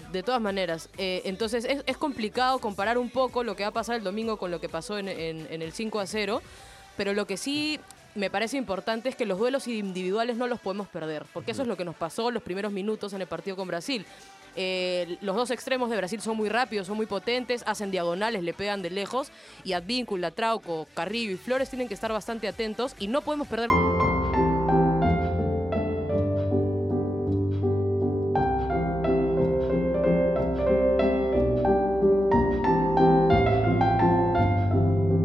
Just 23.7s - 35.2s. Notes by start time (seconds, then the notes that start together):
Already playing: F2 B5 D6 E6
23.70 F3 C4 A4 C6
24.00 C2 C6
24.34 E3 C4 G4 A5
24.69 E3 C4 G4 G5
25.02 F2 F5
25.38 D3 A3 A4
25.72 D3 A3 A4 E5
26.09 G2 D5
26.51 D3 B3 G4
26.90 D3 B3 G4
27.27 G2
27.62 D3 B3 G4
28.01 D3 B3 G4
28.35 C2 G5
28.70 E3 C4 G4 F5
29.04 E3 C4 G4 E5
29.37 C2 C5
29.70 F3 C4 G#4 C5
29.94 D5
30.04 F3 C4 G#4 C5
30.36 C2 E5
30.58 D5
30.67 G3 C4 G4 C5
30.99 G3 C4 G4 E5
31.33 B1 D5
31.65 G3 D4 G4 G5
32.02 G3 D4 G4
32.32 A#1 A#5
32.64 E3 C4 G4 A5
32.97 E3 C4 G4 G5
33.30 A1 F5
33.46 E5
33.64 F3 C4 F4 F5
33.81 G5
33.99 F3 C4 F4 A5
34.35 G1 F5
34.71 E3 C4 G4 E5
35.10 E3 C4 G4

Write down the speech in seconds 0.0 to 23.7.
de todas maneras. Eh, entonces es, es complicado comparar un poco lo que va a pasar el domingo con lo que pasó en, en- en el 5 a 0, pero lo que sí me parece importante es que los duelos individuales no los podemos perder, porque eso es lo que nos pasó los primeros minutos en el partido con Brasil. Eh, los dos extremos de Brasil son muy rápidos, son muy potentes, hacen diagonales, le pegan de lejos, y Advíncula, Trauco, Carrillo y Flores tienen que estar bastante atentos y no podemos perder